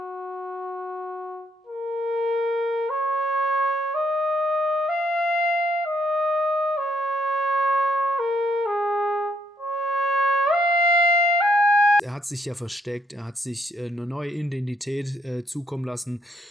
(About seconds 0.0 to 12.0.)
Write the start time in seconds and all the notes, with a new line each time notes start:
Already playing: F#4
1.67 A#4
2.90 C#5
3.95 D#5
4.89 F5
5.86 D#5
6.78 C#5
8.19 A#4
8.66 G#4
9.60 C#5
10.52 F5
11.41 G#5